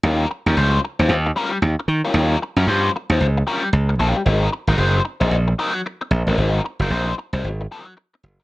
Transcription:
X:1
M:4/4
L:1/16
Q:"Swing 16ths" 1/4=113
K:Ab
V:1 name="Overdriven electric guitar"
[G,DFB]2 z [G,DFB] [G,DFc]2 z [G,DFc] z2 [G,DFB]2 z3 [G,DFB] | [G,DFB]2 z [G,DFB] [G,DFc]2 z [G,DFc] z2 [G,DFB]2 z2 [G,DFB]2 | [_G,CEB]2 z [G,CEB] [G,CEc]2 z [G,CEc] z2 [G,CEB]2 z3 [G,CEB] | [_G,CEB]2 z [G,CEB] [G,CEc]2 z [G,CEc] z2 [G,CEB]2 z3 [CEB] |]
V:2 name="Slap bass" clef=bass
E,,2 z E,, D,,2 z E,, E,,2 z2 E,, z E, z | E,,2 z _G,, =G,,2 z E,, D,,2 z2 D,,2 B,,, z | A,,,2 z A,,, _G,,,2 z B,,, B,,,2 z4 B,,, =A,,, | A,,,2 z _G,,, B,,,2 z C,, A,,,2 z4 G,,,2 |]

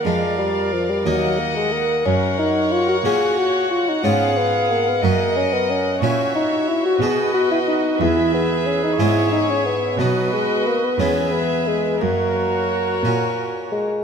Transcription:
X:1
M:6/8
L:1/16
Q:3/8=60
K:Gb
V:1 name="Violin section"
f6 g6 | g12- | g12 | [K:B] e6 d6 |
e6 e6 | d6 e6 | c8- c2 z2 |]
V:2 name="Violin section"
=d6 e6 | d12 | f6 e6 | [K:B] c6 B6 |
B6 c6 | B6 B6 | A8- A2 z2 |]
V:3 name="Viola section"
B12 | B6 G6 | A6 B6 | [K:B] F6 F6 |
G12 | F6 G6 | F8- F2 z2 |]
V:4 name="Bassoon"
A,2 =G,2 F, G, _G,2 B, A, B,2 | D2 E2 F G A2 G2 F E | D2 C2 B, C B,2 D C D2 | [K:B] C2 D2 E F G2 F E D2 |
E2 B,2 C D E2 D C B,2 | F,2 G,2 A, B, C2 B,2 G,2 | A,6 z4 G,2 |]
V:5 name="Harpsichord"
[F,,=D]6 [E,,B,E]6 | G,,6 [B,,B,D]6 | [A,,CF]6 [G,,D]6 | [K:B] [A,,CE]6 [B,,B,F]6 |
E,,6 [G,,G,B,E]6 | [B,,B,D]6 [E,,G,B,E]6 | F,,6 [A,,C]6 |]
V:6 name="Cello section" clef=bass
F,,6 E,,6 | G,,6 B,,6 | A,,6 G,,6 | [K:B] A,,6 B,,6 |
E,,6 G,,6 | B,,6 E,,6 | F,,6 A,,6 |]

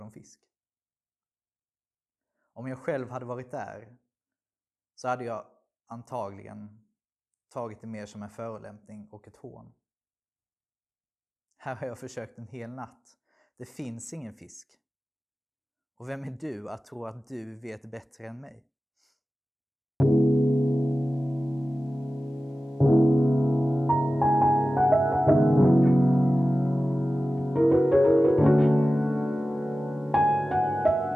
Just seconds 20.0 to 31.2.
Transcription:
X:1
M:4/4
L:1/16
Q:"Swing 16ths" 1/4=86
K:C#m
V:1 name="Felt piano"
z16 | z6 ^a2 g g2 f e f e2 | z8 z3 [E^A] [FB] [Gc] [EA] [FB]- | [FB] z8 z g2 f2 e2 |]
V:2 name="Felt piano" clef=bass
[C,G,B,E]16 | [C,G,B,E]12- [C,G,B,E]2 [C,D,G,B,]2 | [C,F,B,E]12 z4 | [=D,A,CF]16 |]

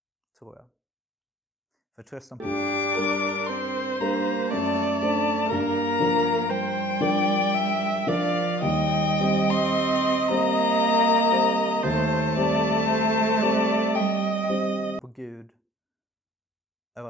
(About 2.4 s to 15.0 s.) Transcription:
X:1
M:3/4
L:1/16
Q:1/4=57
K:Gdor
V:1 name="Violin"
d'4 c'2 b2 a2 a2 | b4 g6 f2 | [K:Cdor] g3 c'3 b6 | a8 g2 z2 |]
V:2 name="Viola"
G2 B2 c4 d4 | B4 c2 d2 e2 d2 | [K:Cdor] e12 | c2 d2 c2 d2 e4 |]
V:3 name="Grand piano"
G,,2 [G,DB]4 [G,DB]2 ^F,,2 [A,Dc]2 | G,,2 [F,DB]4 [F,DB]4 [F,DB]2 | [K:Cdor] E,,2 [G,Cc]4 [G,Cc]4 [G,Cc]2 | E,,2 [G,Cc]4 [G,Cc]4 [G,Cc]2 |]
V:4 name="Cello"
D4 C2 B,2 A,2 A,2 | B,4 G,6 F,2 | [K:Cdor] G,3 C3 B,6 | A,8 G,2 z2 |]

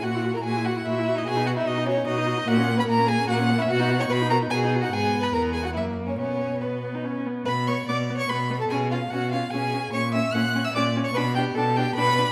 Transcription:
X:1
M:3/4
L:1/16
Q:1/4=147
K:B
V:1 name="Violin"
f3 a g2 f2 e3 d | g2 f e d2 c2 d4 | f3 b a2 g2 f3 e | f3 c' b2 a2 g3 f |
g3 b a2 g f e3 c | c4 B6 z2 | [K:Bm] b2 c'2 d'3 c' b3 a | ^g2 ^e2 f2 e2 g4 |
c'2 e'2 f'3 e' d'3 c' | b2 g2 a2 g2 b4 |]
V:2 name="Violin"
F3 A G2 F2 E3 D | G2 F E D2 C2 D4 | F3 B A2 G2 F3 E | F3 c B2 A2 G3 F |
G3 B A2 G F E3 C | C4 B,6 z2 | [K:Bm] B2 c2 d3 c B3 A | ^G2 ^E2 F2 E2 G4 |
c2 e2 f3 e d3 c | B2 G2 A2 G2 B4 |]
V:3 name="Viola"
F E F E F E F E F E F E | F D F D F D F D F D F D | A, C A, C A, C A, C A, C A, C | F D F D F D F D F D F D |
B,4 B,4 A,4 | B,4 B,3 D C2 B,2 | [K:Bm] B,2 B,2 B,2 B,2 B,2 B,2 | C2 C2 C2 C2 C2 C2 |
C2 C2 C2 C2 C2 C2 | D2 D2 D2 D2 D2 D2 |]
V:4 name="Cello" clef=bass
A,,4 A,,4 A,,4 | B,,4 B,,4 B,,4 | A,,4 A,,4 A,,4 | B,,4 B,,4 B,,4 |
G,,4 E,,4 F,,4 | B,,8- B,,2 z2 | [K:Bm] B,,4 B,,4 B,,4 | B,,4 B,,4 B,,4 |
^A,,4 A,,4 A,,4 | B,,4 B,,4 B,,4 |]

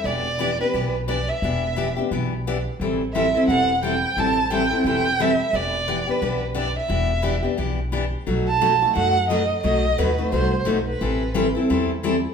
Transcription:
X:1
M:4/4
L:1/16
Q:"Swing" 1/4=175
K:Em
V:1 name="Violin"
d6 B4 z2 d2 e2- | e6 z8 z2 | z4 e4 f4 g4 | a4 g4 g4 e4 |
d6 B4 z2 d2 e2- | e6 z8 z2 | z2 a6 f4 ^d4 | ^d4 B4 c4 z2 B2- |
B6 z8 z2 |]
V:2 name="Steel-string acoustic guitar"
[E,B,DG]2 z2 [E,B,DG] z [B,DG]2 [E,B,DG]2 z2 [E,B,DG] z3 | [E,B,DG]2 z2 [E,B,DG] z [B,DG]2 [E,B,DG]2 z2 [E,B,DG] z3 | [E,G,CEA]2 z2 [E,G,CEA] z [CEA]2 [E,G,CEA]2 z2 [E,G,CEA] z3 | [E,G,CEA]2 z2 [E,G,CEA] z [CEA]2 [E,G,CEA]2 z2 [E,G,CEA] z3 |
[E,B,DG]2 z2 [E,B,DG] z [B,DG]2 [E,B,DG]2 z2 [E,B,DG] z3 | [E,B,DG]2 z2 [E,B,DG] z [B,DG]2 [E,B,DG]2 z2 [E,B,DG] z3 | [B,,F,A,^DF]2 z2 [B,,F,A,DF] z [A,DF]2 [B,,F,A,DF]2 z2 [B,,F,A,DF] z3 | [B,,F,A,^DF]2 z2 [B,,F,A,DF] z [A,DF]2 [B,,F,A,DF]2 z2 [B,,F,A,DF] z3 |
[E,G,CEA]2 z2 [E,G,CEA] z [CEA]2 [E,G,CEA]2 z2 [E,G,CEA] z3 |]
V:3 name="Upright bass" clef=bass
E,,,8 B,,,8 | E,,,8 B,,,8 | A,,,8 E,,,8 | A,,,8 E,,,8 |
E,,,8 B,,,8 | E,,,8 B,,,8 | B,,,8 F,,8 | B,,,4 ^D,,4 C,,4 B,,,4 |
A,,,8 E,,8 |]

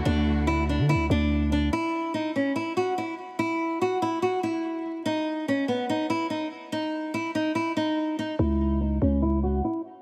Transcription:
X:1
M:4/4
L:1/16
Q:1/4=144
K:C#m
V:1 name="Nylon-string guitar"
=D4 E2 D2 E2 D4 D2 | E4 D2 C2 E2 F2 E2 z2 | E4 F2 E2 F2 E6 | D4 C2 B,2 D2 E2 D2 z2 |
D4 E2 D2 E2 D4 D2 | E4 D2 C2 E2 F2 E2 z2 |]
V:2 name="String section"
[=D,A,EF]16 | z16 | z16 | z16 |
z16 | z16 |]
V:3 name="808-style bass" clef=bass
=D,,6- D,, =D,3/2 D,,3/2 D,,6 | z16 | z16 | z16 |
z16 | C,,6 C,,6 z4 |]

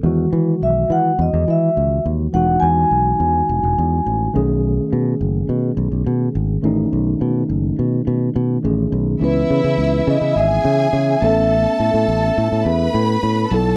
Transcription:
X:1
M:4/4
L:1/16
Q:1/4=104
K:E
V:1 name="Vibraphone"
z4 e2 f2 d2 e4 z2 | f2 g12 z2 | z16 | z16 |
B6 d2 e6 e2- | e8- e2 z6 |]
V:2 name="String section"
z16 | z16 | z16 | z16 |
[Ee]8 [Gg]6 [Aa]2- | [Aa]8 [Bb]6 [Aa]2 |]
V:3 name="Tine electric piano"
[D,E,G,F]16 | [E,G,DF]12- [E,G,DF]2 [D,A,CG]2- | [D,A,CG]12- [D,A,CG]2 [D,A,CD]2- | [D,A,CD]12 [D,A,CG]4 |
[E,B,CE]12- [E,B,CE]2 [A,B,CA]2- | [A,B,CA]12- [A,B,CA]2 [F,B,EA]2 |]
V:4 name="Fingered electric bass" clef=bass
E,,2 E,2 B,,,2 E,2 E,, E,, E,2 C,,2 D,,2 | E,,,2 E,,2 B,,,2 E,,2 E,,, E,,, E,,2 A,,,2 B,,,2- | B,,,2 B,,2 F,,,2 B,,2 B,,, B,,, B,,2 G,,,2 A,,,2 | B,,,2 B,,2 F,,,2 B,,2 B,,2 B,,2 A,,,2 B,,,2 |
C,,2 C, C, C,,2 C, C, G,,,2 C,2 C,2 A,,,2- | A,,,2 A,, A,, A,,,2 A,, A,, E,,2 A,,2 A,,2 B,,,2 |]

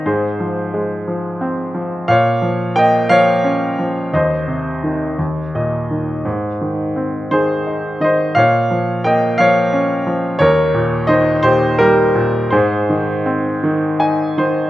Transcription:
X:1
M:6/8
L:1/8
Q:3/8=57
K:Ab
V:1 name="Grand piano"
[Ac]2 z4 | [df]2 [eg] [df]3 | [ce]2 z2 e2 | z3 [Ac]2 [ce] |
[df]2 [eg] [df]2 z | [Bd]2 [ce] [Gc] [GB]2 | [Ac]4 a c |]
V:2 name="Grand piano" clef=bass
A,, F, A, F, C F, | B,, F, B, F, D F, | E,, C, E, E,, B,, E, | A,, E, C E, E E, |
B,, F, B, F, D F, | E,, B,, E, B,, G, B,, | A,, E, C E, E E, |]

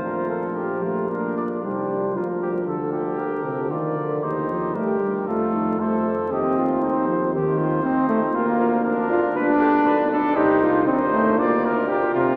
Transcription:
X:1
M:4/4
L:1/8
Q:1/4=117
K:Bb
V:1 name="Trumpet"
F B3 B d c2 | B2 A2 B2 d2 | c2 B2 A2 c2 | e z c2 c4 |
B2 B2 =B2 d2 | c2 c2 d B B2 |]
V:2 name="Cornet"
B A G F D2 D2 | F G A G3 F2 | E2 G2 F2 A2 | G F E z G F E2 |
F2 D2 =B G B A | G F E2 F2 G F |]
V:3 name="French horn"
D2 G2 F2 E D | F4 G A B2 | G4 F E F A | G F E z G F E2 |
F F D D F A3 | G F E2 F2 F2 |]
V:4 name="Trombone"
F,3 A, B,2 G,2 | F,2 D,3 C, E, D, | E, F, A, G, A,2 A, z | C3 F, E,2 C A, |
B,3 F D3 D | E2 C A, B,2 z C, |]
V:5 name="Bass trombone" clef=bass
B,,,6 C,,2 | D,,8 | E,,2 G,,2 F,,4 | E,,6- E,, z |
D,,4 G,,,2 =B,,,2 | C,,2 E,,2 D,,4 |]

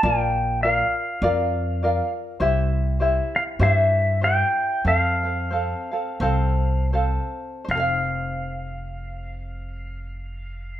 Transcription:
X:1
M:4/4
L:1/8
Q:"Swing" 1/4=93
K:F
V:1 name="Pedal steel guitar"
g2 f4- f z | z3 f e2 g2 | f6 z2 | f8 |]
V:2 name="Ukulele"
[FBdf]2 [FBdf]2 [FBdf]2 [FBdf]2 | [EGce]2 [EGce]2 [EGce]2 [EGce]2 | [CAcf] [CAf] [CAcf] [CAf] [CAcf]2 [CAcf]2 | [CAcf]8 |]
V:3 name="Upright bass" clef=bass
B,,,4 F,,4 | C,,4 G,,4 | F,,4 C,,4 | F,,,8 |]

